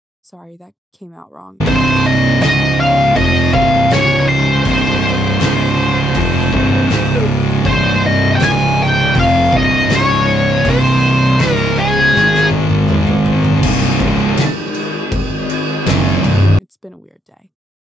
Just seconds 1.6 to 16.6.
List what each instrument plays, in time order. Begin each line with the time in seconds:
1.66 fingered electric bass C1, distorted electric guitar C2 G2 C3, lead electric guitar C5, kick, open hi-hat
2.06 lead electric guitar D#5
2.41 fingered electric bass C#1, distorted electric guitar C#2 G#2 C#3, lead electric guitar D#5, snare, open hi-hat
2.80 lead electric guitar F5
3.16 fingered electric bass F1, distorted electric guitar F2 C3 F3, lead electric guitar D#5, kick, open hi-hat
3.53 fingered electric bass C1, distorted electric guitar C2 G2 C3, lead electric guitar F5, kick
3.90 fingered electric bass C#1, distorted electric guitar C#2 G#2 C#3, lead electric guitar C#5, snare, open hi-hat
4.29 lead electric guitar C5
4.65 fingered electric bass C1, distorted electric guitar C2 G2 C3, kick, open hi-hat
5.39 fingered electric bass C#1, distorted electric guitar C#2 G#2 C#3, snare, open hi-hat
6.14 fingered electric bass F1, distorted electric guitar F2 C3 F3, kick, open hi-hat
6.52 fingered electric bass C1, distorted electric guitar C2 G2 C3, kick
6.90 fingered electric bass C#1, distorted electric guitar C#2 G#2 C#3, snare, open hi-hat
7.65 fingered electric bass C1, distorted electric guitar C2 G2 C3, lead electric guitar C5, kick, open hi-hat
8.06 lead electric guitar D#5
8.35 lead electric guitar G5
8.40 fingered electric bass C#1, distorted electric guitar C#2 G#2 C#3, lead electric guitar G#5, snare, open hi-hat
8.83 lead electric guitar G5
9.15 fingered electric bass F1, distorted electric guitar F2 C3 F3, lead electric guitar F5, kick, open hi-hat
9.53 fingered electric bass C1, distorted electric guitar C2 G2 C3, kick
9.57 lead electric guitar D#5
9.89 fingered electric bass C#1, distorted electric guitar C#2 G#2 C#3, snare, open hi-hat
9.96 lead electric guitar C#5
10.65 fingered electric bass C1, distorted electric guitar C2 G2 C3, kick, open hi-hat
10.70 lead electric guitar C5
11.39 fingered electric bass C#1, distorted electric guitar C#2 G#2 C#3, synth drone G#3 D#4, lead electric guitar A#4, snare, open hi-hat
11.79 lead electric guitar G#4
12.14 fingered electric bass G#1, distorted electric guitar G#2 D#3 G#3, snare
12.34 snare
12.51 high tom
12.70 high tom
12.89 mid tom
13.07 mid tom
13.26 floor tom
13.44 floor tom
13.62 fingered electric bass C1, distorted electric guitar C2 G2 C3, synth drone D#3 C4 D5, kick, crash
14.00 fingered electric bass C#1, distorted electric guitar C#2 G#2 C#3, kick, crash
14.37 snare, crash
14.74 crash
15.12 kick, crash
15.50 crash
15.86 fingered electric bass F#1, distorted electric guitar F#2 C#3 F#3, snare, crash
16.23 fingered electric bass C1, distorted electric guitar C2 G2, crash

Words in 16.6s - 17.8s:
It's been a weird day.